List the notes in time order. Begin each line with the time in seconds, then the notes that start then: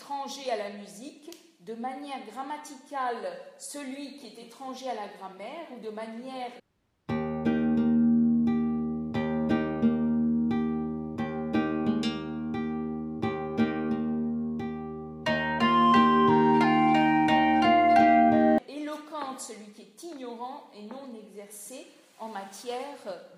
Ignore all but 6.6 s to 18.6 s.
7.09 D#2 G4
7.45 A#3 D#4 G4
7.77 A#3
8.47 G4
9.14 D#2 G4
9.49 A#3 D#4 G4
9.82 A#3
10.51 G4
11.18 D#2 G4
11.53 A#3 D#4 G4
11.86 G#3
12.03 A#3
12.54 G4
13.22 D#2 G4
13.58 A#3 D#4 G4
13.91 A#3
14.59 G4
15.26 D#2 D#4
15.60 A#3 F4 C6
15.94 A#3 D#4 G4
16.28 D#3 A#5
16.61 F4 G5
16.95 D#4
17.28 D#2 D#4 G5
17.62 A#3 F4 F5
17.96 A#3 D#4 G4
18.00 G4
18.32 D#3 D#5